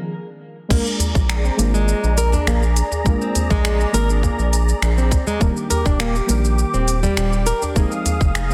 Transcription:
0.00 0.68 D#3 medium
0.00 0.72 F3 medium
0.00 0.69 G#3 medium
0.00 0.72 C4 medium
0.00 0.72 D#4 medium
0.00 0.72 G#4 loud
0.69 0.80 A#1 medium
0.69 1.54 G#3 medium
0.69 1.55 A#3 medium
0.69 0.85 A#3 medium
0.69 1.55 D4 medium
0.69 1.56 F4 medium
0.69 5.37 G#4 medium
0.69 5.37 D5 medium
0.69 5.37 A#5 medium
0.69 kick loud
0.69 crash loud
0.69 shaker soft
0.73 1.56 A#4 loud
0.86 shaker soft
1.00 open hi-hat medium
1.00 djembe bass medium
1.00 shaker medium
1.14 1.50 A#1 medium
1.14 kick loud
1.14 djembe tone medium
1.14 shaker soft
1.29 finger snap loud
1.29 shaker soft
1.45 1.73 C4 medium
1.45 shaker soft
1.57 1.94 G#1 loud
1.57 3.01 G#3 medium
1.57 3.02 A#3 medium
1.57 3.02 D4 medium
1.57 3.03 F4 medium
1.57 3.03 A#4 medium
1.57 open hi-hat medium
1.57 shaker medium
1.74 2.16 G#3 medium
1.74 shaker soft
1.88 shaker soft
2.04 2.38 A#1 loud
2.04 shaker soft
2.17 2.32 A#4 loud
2.17 open hi-hat medium
2.17 djembe slap medium
2.17 shaker medium
2.32 2.46 D4 medium
2.32 djembe slap medium
2.32 djembe tone medium
2.32 djembe bass loud
2.32 shaker soft
2.47 2.82 A#1 loud
2.47 2.62 A#3 medium
2.47 finger snap loud
2.47 shaker soft
2.63 shaker soft
2.76 open hi-hat medium
2.76 shaker medium
2.92 djembe tone medium
2.92 shaker soft
3.04 3.15 A#1 loud
3.04 3.90 G#3 medium
3.04 3.90 A#3 medium
3.04 3.91 D4 medium
3.04 3.91 F4 medium
3.04 kick loud
3.04 shaker soft
3.08 3.92 A#4 loud
3.21 3.49 C4 medium
3.21 shaker soft
3.35 open hi-hat medium
3.35 djembe bass medium
3.35 shaker medium
3.51 3.85 A#1 medium
3.51 3.93 G#3 loud
3.51 kick loud
3.51 djembe tone medium
3.51 shaker soft
3.65 finger snap loud
3.65 shaker soft
3.80 shaker soft
3.92 4.29 G#1 loud
3.92 5.37 G#3 medium
3.92 5.37 A#3 medium
3.92 5.38 D4 medium
3.92 5.38 F4 medium
3.92 4.09 A#4 loud
3.92 open hi-hat medium
3.92 shaker medium
3.96 5.39 A#4 medium
4.10 4.22 D4 medium
4.10 shaker soft
4.23 4.38 A#3 medium
4.23 kick medium
4.23 djembe tone medium
4.23 shaker soft
4.39 4.74 A#1 loud
4.39 shaker soft
4.53 open hi-hat medium
4.53 shaker medium
4.69 shaker soft
4.82 5.17 A#1 loud
4.82 finger snap loud
4.82 shaker soft
4.98 5.26 C4 medium
4.98 shaker soft
5.11 kick loud
5.11 open hi-hat medium
5.11 djembe slap soft
5.11 shaker medium
5.27 5.41 G#3 medium
5.27 djembe tone medium
5.27 shaker soft
5.39 5.50 D#1 medium
5.39 6.26 D#3 medium
5.39 6.25 G3 medium
5.39 6.25 A#3 medium
5.39 6.26 D4 medium
5.39 7.74 G4 medium
5.39 6.27 A#4 medium
5.39 7.74 D6 medium
5.39 kick loud
5.39 shaker soft
5.57 shaker soft
5.70 5.85 A#4 loud
5.70 open hi-hat medium
5.70 djembe bass medium
5.70 shaker medium
5.86 6.21 D#1 medium
5.86 5.99 D4 medium
5.86 kick loud
5.86 djembe tone medium
5.86 shaker soft
6.00 6.15 A#3 medium
6.00 finger snap loud
6.00 shaker soft
6.15 shaker soft
6.26 6.64 A#1 loud
6.26 7.73 D#3 medium
6.26 7.72 G3 medium
6.26 7.72 A#3 medium
6.26 7.73 D4 medium
6.26 open hi-hat medium
6.26 shaker medium
6.31 7.74 A#4 loud
6.45 shaker soft
6.59 shaker soft
6.74 7.09 D#1 loud
6.74 7.02 C4 medium
6.74 shaker soft
6.88 open hi-hat medium
6.88 djembe slap medium
6.88 shaker medium
7.03 7.45 G3 loud
7.03 djembe slap soft
7.03 djembe tone medium
7.03 djembe bass medium
7.03 shaker soft
7.17 7.53 D#1 loud
7.17 finger snap loud
7.17 shaker soft
7.33 shaker soft
7.47 7.61 A#4 loud
7.47 open hi-hat medium
7.47 shaker medium
7.62 7.75 D4 medium
7.62 djembe tone medium
7.62 shaker soft
7.74 7.85 F1 loud
7.74 8.54 F3 medium
7.74 8.54 G#3 medium
7.74 7.91 A#3 medium
7.74 8.54 C4 medium
7.74 8.54 D#4 medium
7.74 8.54 G#4 medium
7.74 8.54 G#4 loud
7.74 8.54 F5 medium
7.74 8.54 D#6 medium
7.74 kick loud
7.74 shaker soft
7.92 shaker soft
8.06 open hi-hat medium
8.06 djembe bass medium
8.06 shaker medium
8.21 8.54 F1 medium
8.21 kick loud
8.21 djembe tone medium
8.21 shaker soft
8.35 finger snap loud
8.35 shaker soft
8.50 8.54 C4 medium
8.50 shaker soft

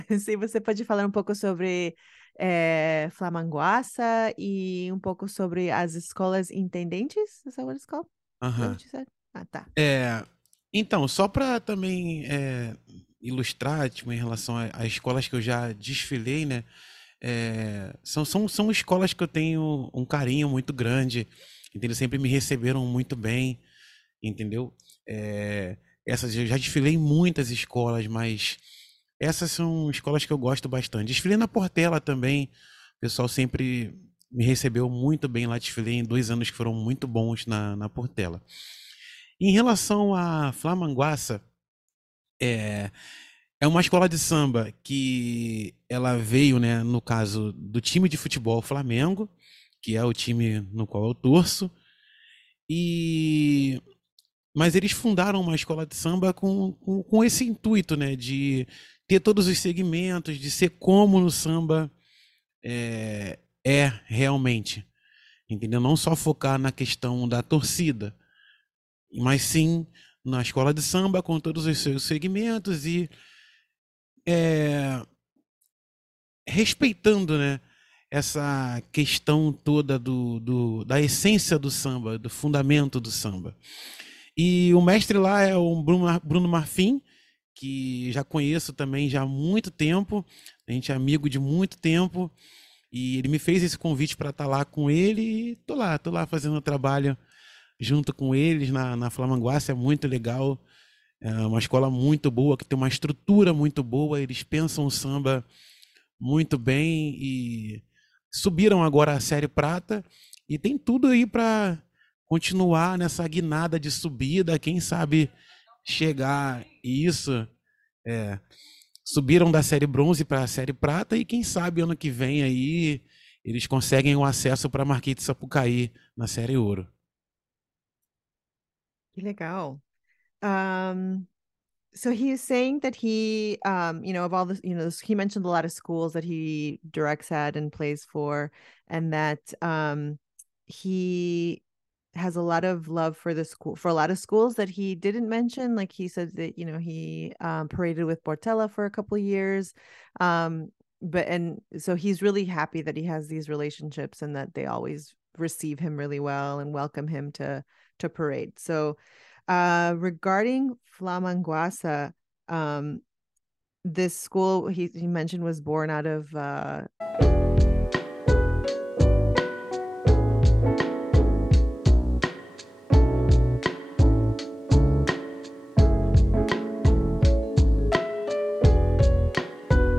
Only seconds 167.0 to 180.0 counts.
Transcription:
167.00 167.23 G#3 medium
167.00 167.23 A3 medium
167.00 167.23 C#4 medium
167.00 167.23 E4 medium
167.00 167.22 G#4 medium
167.00 167.13 E5 loud
167.00 167.18 G#5 medium
167.14 167.20 E5 medium
167.19 167.85 E1 loud
167.19 168.13 B3 loud
167.19 168.14 D4 loud
167.19 168.14 F#4 loud
167.19 168.15 G#4 loud
167.19 168.31 D5 medium
167.19 kick loud
167.19 closed hi-hat medium
167.58 kick medium
167.58 shaker soft
167.92 cross-stick loud
167.92 closed hi-hat medium
168.26 168.60 E1 medium
168.26 168.89 B3 medium
168.26 168.90 D4 soft
168.26 168.91 F#4 medium
168.26 168.91 G#4 medium
168.26 168.65 B4 medium
168.26 kick medium
168.26 shaker soft
168.64 169.01 C#5 medium
168.64 closed hi-hat medium
168.97 169.32 G#1 medium
168.97 169.92 B3 medium
168.97 169.92 D4 medium
168.97 169.93 F#4 medium
168.97 169.93 B4 medium
168.97 169.36 D5 medium
168.97 kick medium
168.97 shaker medium
169.35 169.72 B4 medium
169.35 cross-stick loud
169.35 closed hi-hat medium
169.71 171.10 F#4 medium
169.71 shaker soft
170.05 170.70 A1 loud
170.05 170.52 B3 medium
170.05 170.53 C#4 medium
170.05 170.54 E4 medium
170.05 170.54 G#4 loud
170.05 kick loud
170.05 closed hi-hat medium
170.43 kick medium
170.43 closed hi-hat soft
170.43 shaker soft
170.63 171.06 B3 medium
170.63 171.07 C#4 medium
170.63 171.07 E4 medium
170.63 171.08 A4 loud
170.78 cross-stick medium
170.78 closed hi-hat soft
171.13 171.46 G#1 medium
171.13 172.35 B3 medium
171.13 172.36 C#4 medium
171.13 172.36 E4 medium
171.13 172.37 G#4 medium
171.13 kick medium
171.13 cross-stick soft
171.13 shaker soft
171.51 kick medium
171.51 closed hi-hat medium
171.86 172.18 B1 medium
171.86 kick medium
171.86 closed hi-hat medium
171.86 shaker medium
172.22 cross-stick loud
172.22 closed hi-hat medium
172.58 shaker soft
172.90 173.56 B1 loud
172.90 173.85 C#4 loud
172.90 173.85 D4 medium
172.90 173.86 E4 medium
172.90 173.86 A4 loud
172.90 kick loud
172.90 closed hi-hat medium
173.29 kick medium
173.29 shaker soft
173.63 finger snap medium
173.63 cross-stick medium
173.63 closed hi-hat medium
173.99 174.31 A1 medium
173.99 174.61 C#4 medium
173.99 174.62 D4 medium
173.99 174.62 E4 medium
173.99 174.63 A4 medium
173.99 kick medium
173.99 shaker soft
174.39 closed hi-hat medium
174.69 175.03 C#2 medium
174.69 175.63 C#4 medium
174.69 175.64 D4 medium
174.69 175.64 E4 medium
174.69 175.65 A4 medium
174.69 kick medium
174.69 shaker medium
175.07 finger snap medium
175.07 cross-stick loud
175.07 closed hi-hat medium
175.44 shaker soft
175.77 176.41 F#1 loud
175.77 176.24 A3 medium
175.77 176.25 C#4 medium
175.77 176.25 E4 medium
175.77 176.26 G#4 medium
175.77 kick loud
175.77 closed hi-hat medium
176.14 kick medium
176.14 shaker soft
176.34 176.77 A3 medium
176.34 176.78 C#4 medium
176.34 176.78 E4 medium
176.34 176.79 G#4 medium
176.49 finger snap medium
176.49 cross-stick medium
176.49 closed hi-hat soft
176.84 177.17 E1 loud
176.84 178.06 A3 medium
176.84 178.07 C#4 medium
176.84 178.07 E4 medium
176.84 178.08 A4 medium
176.84 kick medium
176.84 cross-stick soft
176.84 shaker soft
177.21 177.42 E4 medium
177.21 177.42 C#5 medium
177.21 kick medium
177.21 closed hi-hat medium
177.43 177.77 C#4 medium
177.43 177.77 A4 medium
177.57 177.89 G#1 medium
177.57 kick medium
177.57 shaker medium
177.79 178.60 G#4 medium
177.92 178.29 E5 loud
177.92 finger snap medium
177.92 cross-stick loud
177.92 closed hi-hat medium
178.27 179.01 D5 loud
178.27 shaker soft
178.61 179.27 E1 loud
178.61 179.56 B3 medium
178.61 179.57 D4 medium
178.61 179.57 F#4 medium
178.61 179.58 G#4 loud
178.61 kick loud
178.61 closed hi-hat medium
178.99 179.73 C#5 loud
178.99 kick medium
178.99 shaker soft
179.35 finger snap medium
179.35 cross-stick loud
179.35 closed hi-hat medium
179.70 179.99 E1 loud
179.70 179.99 B3 medium
179.70 179.99 D4 medium
179.70 179.99 F#4 medium
179.70 179.99 B4 loud
179.70 179.99 B4 medium
179.70 kick medium
179.70 shaker soft

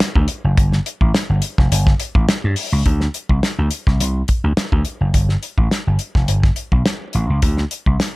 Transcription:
0.00 muted slap bass stroke soft
0.00 snare loud
0.00 closed hi-hat medium
0.15 0.25 D2 medium
0.15 kick medium
0.28 closed hi-hat medium
0.44 0.58 F#1 medium
0.57 0.78 G1 loud
0.57 kick loud
0.57 closed hi-hat medium
0.72 snare soft
0.86 closed hi-hat medium
1.01 1.11 A1 loud
1.01 kick medium
1.15 snare medium
1.15 closed hi-hat medium
1.30 1.39 G1 medium
1.42 closed hi-hat medium
1.58 1.68 F1 loud
1.58 kick loud
1.58 snare soft
1.71 1.92 G1 medium
1.71 closed hi-hat loud
1.87 kick loud
1.87 snare soft
2.00 closed hi-hat medium
2.15 2.25 A1 medium
2.15 kick loud
2.29 snare loud
2.29 closed hi-hat medium
2.44 2.54 G2 medium
2.56 open hi-hat medium
2.72 2.82 C#2 loud
2.86 3.07 D2 loud
2.86 kick medium
2.86 closed hi-hat medium
3.01 snare soft
3.14 closed hi-hat medium
3.29 3.39 C2 medium
3.29 kick medium
3.43 snare medium
3.43 closed hi-hat medium
3.59 3.68 D2 medium
3.71 closed hi-hat medium
3.87 3.96 C2 medium
3.87 kick medium
3.87 snare soft
4.00 4.21 C2 medium
4.00 closed hi-hat loud
4.28 kick medium
4.28 closed hi-hat medium
4.44 4.54 D2 medium
4.57 snare loud
4.57 closed hi-hat medium
4.72 4.82 D2 medium
4.72 kick medium
4.85 closed hi-hat medium
5.01 5.11 F#1 medium
5.14 5.35 G1 medium
5.14 kick medium
5.14 closed hi-hat medium
5.29 snare soft
5.43 closed hi-hat medium
5.58 5.67 A1 medium
5.58 kick medium
5.71 snare medium
5.71 closed hi-hat medium
5.87 5.97 G1 medium
5.99 closed hi-hat medium
6.15 6.25 F1 medium
6.15 kick medium
6.15 snare soft
6.28 6.49 G1 medium
6.28 closed hi-hat loud
6.43 kick loud
6.43 snare soft
6.56 closed hi-hat medium
6.72 6.82 B1 medium
6.72 kick medium
6.86 snare loud
6.86 closed hi-hat medium
7.13 7.26 A1 medium
7.13 closed hi-hat medium
7.30 7.39 C#2 medium
7.42 7.64 D2 medium
7.42 kick loud
7.42 closed hi-hat medium
7.57 snare soft
7.71 closed hi-hat medium
7.86 7.96 C2 medium
7.86 kick medium
8.00 snare medium
8.00 closed hi-hat medium

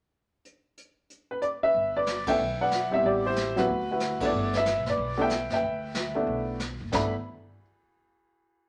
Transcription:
0.45 closed hi-hat soft
0.77 closed hi-hat medium
1.10 closed hi-hat medium
1.31 1.42 B4 medium
1.42 1.47 D5 medium
1.42 closed hi-hat medium
1.63 1.95 B4 medium
1.63 1.96 E5 medium
1.74 2.36 G1 medium
1.74 brush sweep soft
1.97 2.27 B4 medium
1.97 2.29 D5 medium
2.06 snare medium
2.06 hi-hat pedal medium
2.27 2.38 A3 medium
2.27 2.38 B3 medium
2.27 2.38 D4 medium
2.27 2.38 E4 medium
2.27 2.60 B4 medium
2.27 2.89 E5 medium
2.27 2.58 G5 medium
2.27 kick medium
2.27 ride medium
2.39 3.00 B1 medium
2.39 brush sweep soft
2.61 3.02 B4 medium
2.61 3.02 D5 medium
2.61 2.94 F#5 medium
2.71 snare soft
2.71 hi-hat pedal soft
2.91 3.33 G3 medium
2.91 3.33 B3 medium
2.91 3.34 C4 medium
2.91 3.24 E4 medium
2.91 3.04 E5 medium
3.03 3.65 A1 medium
3.03 3.24 G4 medium
3.03 3.26 D5 medium
3.03 brush sweep soft
3.26 3.55 E4 medium
3.26 3.66 G4 medium
3.26 3.59 C5 medium
3.36 snare medium
3.36 hi-hat pedal medium
3.56 3.67 F#3 medium
3.56 3.68 B3 medium
3.56 3.68 C4 medium
3.56 3.68 E4 medium
3.56 3.90 F#4 medium
3.56 3.91 B4 loud
3.56 snare soft
3.68 4.17 D2 medium
3.68 brush sweep soft
3.91 4.21 E4 medium
3.91 4.32 F#4 medium
3.91 4.23 B4 medium
4.00 snare medium
4.00 hi-hat pedal medium
4.20 4.63 A3 medium
4.20 4.63 B3 medium
4.20 4.63 D4 medium
4.20 4.64 E4 medium
4.20 4.55 B4 medium
4.20 muted upright bass stroke soft
4.20 kick medium
4.20 ride medium
4.25 4.56 D5 medium
4.32 4.73 G1 medium
4.32 brush sweep soft
4.53 4.87 B4 medium
4.53 4.86 E5 loud
4.53 snare soft
4.66 snare medium
4.66 hi-hat pedal medium
4.76 4.86 B1 medium
4.86 4.97 F#1 medium
4.86 5.19 B4 medium
4.86 5.21 D5 medium
4.86 snare soft
4.97 5.47 B1 medium
4.97 brush sweep soft
5.17 5.29 A3 medium
5.17 5.29 B3 medium
5.17 5.29 D4 medium
5.17 5.29 E4 medium
5.17 5.52 B4 medium
5.17 5.51 E5 medium
5.22 5.50 G5 medium
5.30 snare medium
5.30 hi-hat pedal medium
5.50 5.61 F#1 medium
5.50 6.58 B4 medium
5.50 6.57 E5 medium
5.50 6.58 G5 medium
5.50 snare soft
5.61 6.24 D2 medium
5.61 brush sweep soft
5.95 snare medium
5.95 hi-hat pedal medium
6.15 6.57 A3 medium
6.15 6.58 B3 medium
6.15 6.58 D4 soft
6.15 6.58 E4 medium
6.27 6.76 B1 medium
6.27 brush sweep soft
6.60 snare soft
6.60 hi-hat pedal soft
6.81 6.92 F#1 medium
6.92 7.11 G1 medium
6.92 7.11 A3 medium
6.92 7.10 B3 medium
6.92 7.11 D4 medium
6.92 7.11 E4 medium
6.92 7.13 B5 medium
6.92 kick medium
6.92 snare medium
6.92 crash medium

